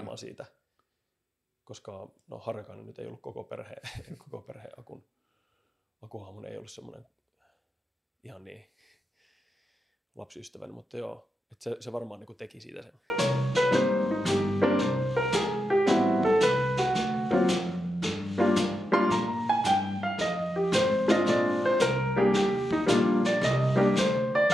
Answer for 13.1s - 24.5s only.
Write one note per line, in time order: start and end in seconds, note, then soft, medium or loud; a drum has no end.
13.18 13.52 C2 medium
13.18 13.54 C#5 medium
13.18 kick soft
13.18 snare medium
13.18 hi-hat pedal medium
13.54 13.72 B4 medium
13.54 muted upright bass stroke soft
13.54 snare soft
13.71 14.24 G#1 medium
13.71 14.04 G3 medium
13.71 14.05 A#3 soft
13.71 14.05 C4 soft
13.71 14.05 D#4 medium
13.71 brush sweep soft
13.71 kick soft
13.71 snare soft
13.75 14.09 C5 medium
14.11 14.27 D#4 medium
14.25 14.78 G1 medium
14.25 14.62 G4 medium
14.25 kick soft
14.25 snare medium
14.25 hi-hat pedal soft
14.62 14.78 G3 medium
14.62 14.78 A#3 medium
14.62 14.78 C4 medium
14.62 14.79 D4 loud
14.62 14.79 A#4 medium
14.79 15.32 C2 medium
14.79 15.16 C5 medium
14.79 brush sweep soft
14.79 kick soft
14.79 snare soft
15.17 15.33 A#4 medium
15.32 15.86 G#1 medium
15.32 15.70 G#4 medium
15.32 kick soft
15.32 snare medium
15.32 hi-hat pedal medium
15.70 15.87 G4 medium
15.86 16.39 A1 medium
15.86 16.20 G3 medium
15.86 16.20 B3 medium
15.86 16.20 C4 medium
15.86 16.21 E4 medium
15.86 16.24 F#4 medium
15.86 brush sweep medium
15.86 kick soft
15.86 snare soft
16.23 16.41 A4 medium
16.23 kick medium
16.41 16.93 C2 medium
16.41 16.78 B4 medium
16.41 kick soft
16.41 snare medium
16.41 hi-hat pedal soft
16.77 17.45 F#4 medium
16.77 snare soft
16.95 17.47 D2 medium
16.95 brush sweep soft
16.95 kick soft
16.95 snare soft
17.31 17.47 F#3 medium
17.31 17.47 A#3 medium
17.31 17.48 C4 medium
17.31 17.48 F4 medium
17.31 kick soft
17.48 18.01 F2 medium
17.48 kick soft
17.48 snare medium
17.48 hi-hat pedal medium
18.02 18.55 G2 medium
18.02 brush sweep soft
18.02 kick soft
18.02 snare soft
18.38 18.54 G3 medium
18.38 18.55 A#3 medium
18.38 18.55 D4 medium
18.38 18.55 F4 medium
18.56 19.09 G#2 medium
18.56 kick soft
18.56 snare medium
18.56 hi-hat pedal medium
18.92 19.08 G3 medium
18.92 19.09 A#3 medium
18.92 19.09 D4 medium
18.92 19.09 F4 medium
18.92 19.10 C6 medium
19.10 19.63 A#2 medium
19.10 19.47 A#5 medium
19.10 brush sweep soft
19.10 kick soft
19.10 snare soft
19.49 19.65 G#5 loud
19.64 19.98 G2 medium
19.64 20.01 G5 medium
19.64 kick soft
19.64 snare medium
19.64 hi-hat pedal medium
20.01 20.19 F5 medium
20.01 muted upright bass stroke soft
20.18 20.71 F2 medium
20.18 20.55 D#5 medium
20.18 brush sweep soft
20.18 kick soft
20.18 snare soft
20.56 20.72 G4 medium
20.72 21.24 G#1 loud
20.72 21.09 C5 medium
20.72 kick soft
20.72 snare medium
20.72 hi-hat pedal medium
21.08 21.76 G#3 medium
21.08 21.77 C4 medium
21.08 21.77 D4 medium
21.08 21.77 F4 medium
21.08 21.27 D#5 medium
21.08 snare soft
21.26 21.60 A#1 medium
21.26 21.63 D5 medium
21.26 brush sweep soft
21.26 kick soft
21.26 snare soft
21.63 21.81 C5 medium
21.63 muted upright bass stroke soft
21.80 22.32 C2 medium
21.80 22.16 A#4 medium
21.80 kick soft
21.80 snare medium
21.80 hi-hat pedal medium
22.16 22.32 G3 medium
22.16 22.32 A#3 medium
22.16 22.33 D4 medium
22.16 22.33 G4 medium
22.16 22.34 G#4 medium
22.33 22.86 D#2 medium
22.33 22.71 G4 medium
22.33 brush sweep medium
22.33 kick soft
22.33 snare soft
22.71 22.82 D#4 medium
22.71 kick medium
22.86 23.40 A#1 medium
22.86 23.20 G3 medium
22.86 23.20 A#3 medium
22.86 23.21 D4 medium
22.86 23.21 F4 medium
22.86 kick soft
22.86 snare medium
22.86 hi-hat pedal soft
23.25 23.42 D5 medium
23.25 snare soft
23.41 23.94 C2 medium
23.41 23.93 D#5 medium
23.41 brush sweep soft
23.41 kick soft
23.41 snare soft
23.76 23.93 G3 medium
23.76 23.93 A#3 medium
23.76 23.93 D4 medium
23.76 23.94 G4 medium
23.95 24.48 D2 medium
23.95 24.33 C5 medium
23.95 kick soft
23.95 snare medium
23.95 hi-hat pedal medium
24.35 24.51 D5 medium
24.50 24.53 D#2 medium
24.50 brush sweep soft
24.50 kick soft
24.50 snare soft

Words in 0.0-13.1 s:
aivan. siitä. Koska no Harrikainen nyt ei ollut koko perhe, koko perheen akun, akuhahmon ei ollut semmoinen ihan niin lapsiystävällinen, mutta joo, että se, se varmaan niin teki siitä sen.